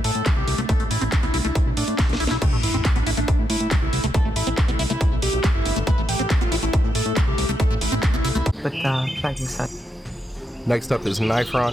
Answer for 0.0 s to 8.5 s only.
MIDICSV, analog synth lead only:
0, 0, Header, 1, 2, 480
1, 0, Start_track
1, 0, Key_signature, 0, "minor"
1, 0, Tempo, 431655
1, 768, Time_signature, 4, 2, 24, 8
1, 9473, End_track
2, 0, Start_track
2, 0, Title_t, "Analog synth lead"
2, 0, Program_c, 0, 81
2, 48, Note_on_c, 0, 69, 100
2, 254, Note_off_c, 0, 69, 0
2, 408, Note_on_c, 0, 67, 94
2, 614, Note_off_c, 0, 67, 0
2, 769, Note_on_c, 0, 69, 103
2, 906, Note_off_c, 0, 69, 0
2, 1008, Note_on_c, 0, 64, 95
2, 1214, Note_off_c, 0, 64, 0
2, 1368, Note_on_c, 0, 64, 90
2, 1505, Note_off_c, 0, 64, 0
2, 1607, Note_on_c, 0, 64, 96
2, 1814, Note_off_c, 0, 64, 0
2, 1967, Note_on_c, 0, 62, 102
2, 2174, Note_off_c, 0, 62, 0
2, 2328, Note_on_c, 0, 62, 95
2, 2534, Note_off_c, 0, 62, 0
2, 2688, Note_on_c, 0, 67, 100
2, 2826, Note_off_c, 0, 67, 0
2, 2928, Note_on_c, 0, 64, 94
2, 3134, Note_off_c, 0, 64, 0
2, 3288, Note_on_c, 0, 62, 89
2, 3425, Note_off_c, 0, 62, 0
2, 3528, Note_on_c, 0, 62, 96
2, 3734, Note_off_c, 0, 62, 0
2, 3888, Note_on_c, 0, 64, 101
2, 4094, Note_off_c, 0, 64, 0
2, 4249, Note_on_c, 0, 64, 96
2, 4454, Note_off_c, 0, 64, 0
2, 4609, Note_on_c, 0, 69, 101
2, 4746, Note_off_c, 0, 69, 0
2, 4849, Note_on_c, 0, 64, 95
2, 5055, Note_off_c, 0, 64, 0
2, 5209, Note_on_c, 0, 64, 89
2, 5346, Note_off_c, 0, 64, 0
2, 5449, Note_on_c, 0, 64, 96
2, 5655, Note_off_c, 0, 64, 0
2, 5808, Note_on_c, 0, 67, 103
2, 6014, Note_off_c, 0, 67, 0
2, 6169, Note_on_c, 0, 64, 97
2, 6375, Note_off_c, 0, 64, 0
2, 6529, Note_on_c, 0, 71, 103
2, 6666, Note_off_c, 0, 71, 0
2, 6769, Note_on_c, 0, 67, 96
2, 6974, Note_off_c, 0, 67, 0
2, 7129, Note_on_c, 0, 65, 89
2, 7266, Note_off_c, 0, 65, 0
2, 7369, Note_on_c, 0, 64, 95
2, 7574, Note_off_c, 0, 64, 0
2, 7729, Note_on_c, 0, 69, 98
2, 7935, Note_off_c, 0, 69, 0
2, 8089, Note_on_c, 0, 67, 100
2, 8294, Note_off_c, 0, 67, 0
2, 8449, Note_on_c, 0, 69, 103
2, 8586, Note_off_c, 0, 69, 0
2, 8689, Note_on_c, 0, 64, 97
2, 8894, Note_off_c, 0, 64, 0
2, 9049, Note_on_c, 0, 64, 88
2, 9186, Note_off_c, 0, 64, 0
2, 9289, Note_on_c, 0, 64, 94
2, 9473, Note_off_c, 0, 64, 0
2, 9473, End_track
0, 0, End_of_file